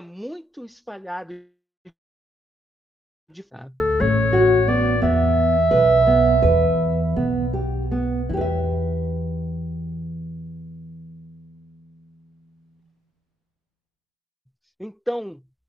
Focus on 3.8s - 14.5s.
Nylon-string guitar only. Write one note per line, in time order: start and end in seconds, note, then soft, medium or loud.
4.00 4.26 A3 medium
4.33 4.59 F#4 medium
4.68 4.94 B3 medium
5.02 5.55 B3 medium
5.71 5.98 B4 medium
6.07 6.34 B3 medium
6.42 6.98 B4 medium
7.16 7.44 B3 medium
7.53 7.82 G4 soft
7.91 8.20 B3 soft
8.29 8.41 E4 soft
8.33 12.81 G4 soft
8.33 12.85 B4 soft
8.41 12.89 E5 soft